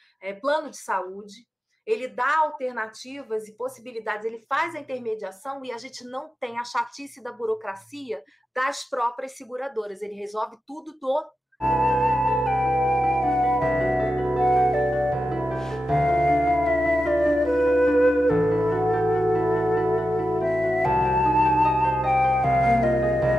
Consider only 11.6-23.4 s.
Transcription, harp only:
11.60 13.60 C2 soft
11.60 13.22 D4 soft
11.60 12.64 E4 soft
11.70 12.07 B4 soft
11.90 12.22 C5 soft
12.08 12.45 B4 soft
12.27 12.60 A4 soft
12.46 13.42 B4 soft
12.65 13.02 E4 soft
12.84 13.18 F#4 soft
13.03 15.30 E4 soft
13.23 16.26 D4 soft
13.43 13.65 B4 soft
13.61 15.11 C2 soft
13.80 14.91 F#4 soft
14.00 14.35 A4 soft
14.18 14.50 B4 soft
14.36 14.73 A4 soft
14.55 14.88 G4 soft
14.74 15.16 A4 soft
14.92 15.15 F#4 soft
15.12 15.92 C2 soft
15.31 15.92 E4 soft
15.51 15.92 G4 soft
15.70 16.03 A4 soft
15.88 18.32 D2 soft
16.08 16.65 F4 soft
16.28 17.25 D4 soft
16.47 16.80 E4 soft
16.67 17.04 F4 soft
16.85 17.19 E4 soft
17.05 17.65 F4 soft
17.26 17.86 D4 soft
17.46 17.81 E4 soft
17.66 18.06 F4 soft
17.87 18.33 D4 soft
18.07 18.32 F4 soft
18.30 20.88 A1 soft
18.51 19.34 E4 soft
18.72 19.13 F#4 soft
18.93 19.29 G4 soft
19.15 19.54 F#4 soft
19.35 19.70 E4 soft
19.56 19.97 F#4 soft
19.77 20.18 E4 soft
19.98 20.34 F#4 soft
20.19 20.88 E4 soft
20.41 21.04 C4 soft
20.63 20.88 F#4 soft
20.85 22.42 C2 soft
21.05 23.38 C4 soft
21.25 22.47 D#4 soft
21.45 22.46 G4 soft
21.65 22.02 D#5 soft
21.84 22.23 C5 soft
22.04 22.46 D#5 soft
22.24 23.38 C5 soft
22.44 23.21 C2 soft
22.63 23.25 A#3 soft
22.83 23.38 F4 soft
23.02 23.38 G#4 soft
23.22 23.38 C2 medium

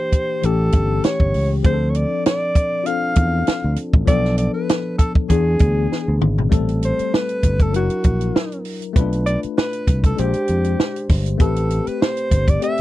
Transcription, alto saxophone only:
0.00 0.47 C5 medium
0.45 1.06 A4 medium
1.05 1.51 C#5 loud
1.66 1.92 C5 medium
1.90 1.97 C#5 medium
1.96 2.25 D5 medium
2.26 2.88 D5 loud
2.86 3.78 F5 loud
4.08 4.36 D5 loud
4.38 4.53 D5 medium
4.54 4.96 B4 medium
4.98 5.12 A4 medium
5.29 6.17 G#4 medium
6.85 7.16 C5 medium
7.14 7.64 B4 medium
7.63 7.75 A4 medium
7.76 8.62 F#4 medium
9.26 9.40 D5 medium
9.58 10.01 B4 medium
10.06 10.21 A4 medium
10.19 11.10 G4 medium
11.41 11.89 A4 medium
11.88 12.03 B4 medium
12.02 12.51 C5 medium
12.49 12.63 D5 medium
12.64 12.81 E5 loud

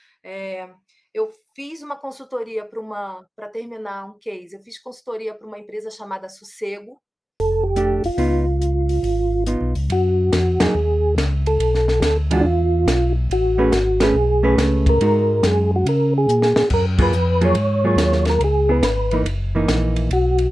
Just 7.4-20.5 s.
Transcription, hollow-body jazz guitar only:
7.76 8.02 A3 medium
7.76 8.02 D4 medium
7.76 8.02 G4 medium
8.18 8.44 B3 medium
8.18 8.44 D#4 medium
8.18 8.45 F4 medium
9.47 9.72 B3 soft
9.47 9.73 D#4 soft
9.47 9.73 F4 medium
10.60 10.74 F#3 medium
10.60 10.74 A#3 medium
10.60 10.74 D#4 medium
10.60 10.74 G#4 medium
12.31 12.44 E3 medium
12.31 12.44 G#3 medium
12.31 12.44 D4 medium
12.31 12.45 F4 medium
13.58 13.71 A3 medium
13.58 13.71 C#4 medium
13.58 13.72 G#4 medium
13.58 13.72 B4 medium
14.01 14.14 A3 medium
14.01 14.14 C#4 medium
14.01 14.15 G#4 medium
14.01 14.15 B4 medium
14.43 14.97 A3 medium
14.43 14.98 C#4 medium
14.43 14.98 G#4 medium
14.43 14.98 B4 medium
15.02 15.86 G#3 medium
15.02 15.86 D#4 medium
15.02 15.86 F#4 medium
16.98 17.11 F#3 medium
16.98 17.12 A#3 medium
16.98 17.12 F4 medium
16.98 17.12 G#4 medium
17.41 17.54 F#3 medium
17.41 17.54 A#3 medium
17.41 17.54 F4 medium
17.41 17.55 G#4 medium
17.84 18.38 F#3 medium
17.84 18.38 A#3 medium
17.84 18.38 F4 medium
17.84 18.38 G#4 medium
18.69 18.82 B3 medium
18.69 18.82 E4 medium
18.69 18.82 G#4 medium
19.12 19.25 E3 medium
19.12 19.25 A#3 medium
19.12 19.25 D#4 medium
19.55 20.08 E3 medium
19.55 20.09 A#3 medium
19.55 20.09 D#4 medium

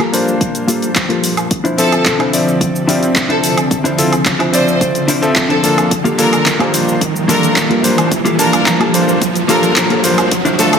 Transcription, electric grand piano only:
0.12 1.49 A#3 medium
0.12 1.49 D4 medium
0.12 1.50 F4 medium
0.12 1.50 C5 medium
1.78 2.30 F3 medium
1.78 2.30 C4 medium
1.78 2.31 A4 loud
1.78 2.30 E5 medium
2.33 2.86 F3 medium
2.33 2.85 C4 medium
2.33 2.86 D5 medium
2.33 2.85 E5 medium
2.87 3.96 F3 medium
2.87 3.95 C4 medium
2.87 3.96 D5 medium
2.87 3.95 E5 medium
3.98 4.12 C4 medium
3.98 4.12 E4 medium
3.98 4.12 F4 medium
3.98 4.12 A4 medium
4.52 5.20 F3 medium
4.52 5.19 C4 medium
4.52 5.20 D5 medium
4.52 5.20 E5 medium
5.22 5.61 F3 medium
5.22 5.60 C4 medium
5.22 5.61 A4 loud
5.22 5.60 E5 medium
5.63 5.91 A#3 medium
5.63 5.91 D4 medium
5.63 5.91 F4 medium
5.63 5.91 A4 medium
6.18 6.70 A#3 medium
6.18 6.71 D4 medium
6.18 6.71 F4 medium
6.18 6.71 A4 medium
6.73 6.99 A#3 medium
6.73 6.99 D4 medium
6.73 6.99 F4 medium
6.73 6.99 C5 medium
7.28 7.80 A#3 medium
7.28 7.81 D4 medium
7.28 7.81 F4 medium
7.28 7.81 A4 medium
7.83 8.09 A#3 medium
7.83 8.09 D4 medium
7.83 8.09 F4 medium
7.83 8.09 C5 medium
8.39 8.91 A#3 medium
8.39 8.91 D4 medium
8.39 8.91 F4 medium
8.39 8.91 A5 loud
8.93 9.19 A#3 medium
8.93 9.19 D4 medium
8.93 9.20 F4 medium
8.93 9.20 C5 medium
9.49 10.01 A#3 medium
9.49 10.01 D4 medium
9.49 10.01 F4 medium
9.49 10.01 A4 loud
10.04 10.29 A#3 medium
10.04 10.30 D4 medium
10.04 10.30 F4 medium
10.04 10.30 C5 medium
10.59 10.79 A3 medium
10.59 10.79 D4 medium
10.59 10.79 F4 medium
10.59 10.79 A4 loud

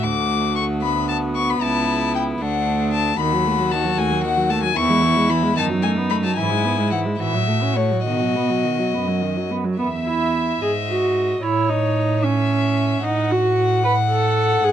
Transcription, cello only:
0.04 1.61 D2 soft
1.62 2.39 C#2 soft
2.41 3.18 D2 soft
3.20 3.85 D#2 medium
3.97 4.63 D#2 soft
4.76 5.43 E2 medium
5.56 6.23 F#2 soft
6.37 7.06 G#2 medium
7.19 7.91 A2 soft
8.06 8.79 B2 soft
8.94 9.66 F#2 soft
9.80 10.58 E2 soft
10.62 11.41 G#2 soft
11.42 13.01 A2 soft
13.04 14.60 A2 soft
14.64 14.72 G#2 soft

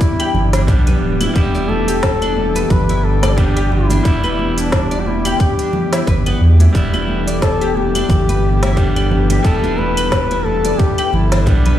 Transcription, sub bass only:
0.34 0.67 G1 loud
0.68 0.95 B1 loud
1.01 1.28 D1 medium
1.35 2.65 E1 loud
2.70 3.99 G1 medium
4.05 5.34 E1 loud
6.07 6.34 G1 loud
6.41 6.67 E2 medium
6.75 8.04 E1 loud
8.09 9.39 G1 loud
9.44 10.74 E1 loud
11.13 11.46 G1 loud
11.47 11.73 B1 medium

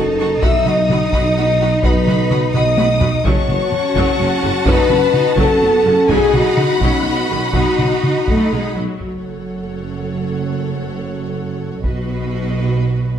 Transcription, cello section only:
0.00 3.25 D#4 medium
3.25 3.49 C#4 medium
3.48 3.72 B3 medium
3.72 4.67 C#4 medium
4.66 4.90 D#4 loud
4.89 5.14 C#4 medium
5.13 5.37 D#4 medium
5.37 5.61 C#4 medium
5.61 5.85 B3 medium
5.84 6.09 C#4 medium
6.08 6.81 D#4 medium
6.81 7.05 C#4 medium
7.06 7.30 B3 medium
7.30 7.54 C#4 medium
7.54 8.62 D#4 medium
9.01 11.81 F#2 soft
11.85 13.19 B2 medium

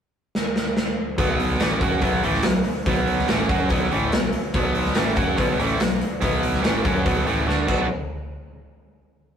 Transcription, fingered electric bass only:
1.18 1.58 B1 medium
1.61 1.80 A1 medium
1.82 2.01 F#2 medium
2.03 2.22 B1 medium
2.24 2.44 A1 medium
2.45 2.64 B1 medium
2.86 3.26 B1 medium
3.29 3.49 A1 medium
3.50 3.70 F#2 medium
3.70 3.90 B1 medium
3.92 4.11 A1 medium
4.14 4.33 B1 medium
4.55 4.94 B1 medium
4.96 5.16 A1 medium
5.17 5.37 F#2 loud
5.39 5.58 B1 medium
5.59 5.79 A1 medium
5.80 6.00 B1 medium
6.23 6.62 B1 medium
6.65 6.84 A1 medium
6.85 7.05 F#2 medium
7.06 7.26 B1 medium
7.27 7.46 A1 medium
7.48 7.68 D2 medium
7.69 7.88 B1 medium

